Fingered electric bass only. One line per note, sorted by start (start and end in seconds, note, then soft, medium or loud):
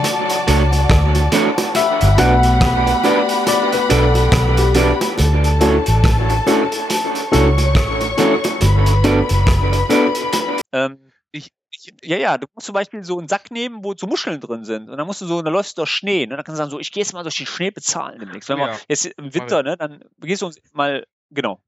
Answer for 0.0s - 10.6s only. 0.48 0.85 C#2 medium
0.90 1.27 D2 medium
2.02 2.17 G1 medium
3.91 4.27 B1 medium
4.33 4.91 B1 loud
5.20 5.78 D2 loud
5.88 6.39 A1 medium
7.34 7.76 C#2 medium
7.76 8.12 A1 medium
8.62 9.21 G1 loud
9.31 9.82 F#1 medium